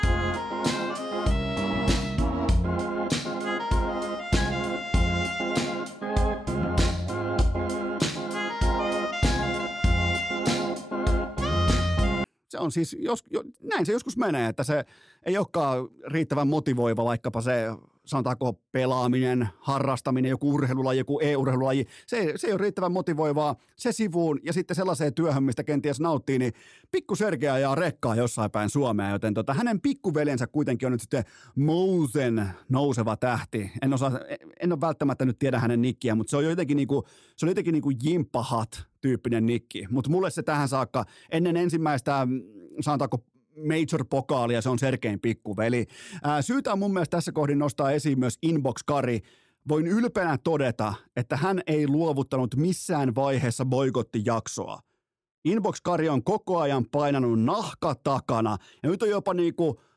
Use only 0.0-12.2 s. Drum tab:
HH |xxxxxxxx|xxxxxxxx|xxxxxxxx|xxxxxxxx|
TB |--x---x-|--x---x-|--x---x-|--x---x-|
SD |--o---o-|--o---o-|--o---o-|--o---o-|
BD |o---o-oo|o---o-o-|o---o-o-|o---o-o-|

HH |xxxxxxxx|
TB |--x---x-|
SD |--o---o-|
BD |o---o-oo|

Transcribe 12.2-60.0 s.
Se on siis, jos, jo, näin se joskus menee, että se ei olekaan riittävän motivoiva vaikkapa se sanotaanko pelaaminen, harrastaminen, joku urheilulaji, joku e-urheilulaji, se, se ei ole riittävän motivoivaa, se sivuun ja sitten sellaiseen työhön, mistä kenties nauttii, niin pikku Sergea ja rekkaa jossain päin Suomea, joten tota, hänen pikkuveljensä kuitenkin on nyt sitten Mousen nouseva tähti. En, osaa, en ole välttämättä nyt tiedä hänen nikkiä, mutta se on jotenkin niinku, se on jotenkin niinku jimppahat tyyppinen nikki, mutta mulle se tähän saakka ennen ensimmäistä sanotaanko major-pokaalia, se on Sergein pikkuveli. Ää, syytä on mun mielestä tässä kohdin nostaa esiin myös Inbox Kari. Voin ylpeänä todeta, että hän ei luovuttanut missään vaiheessa boikottijaksoa. Inbox Kari on koko ajan painanut nahka takana ja nyt on jopa niinku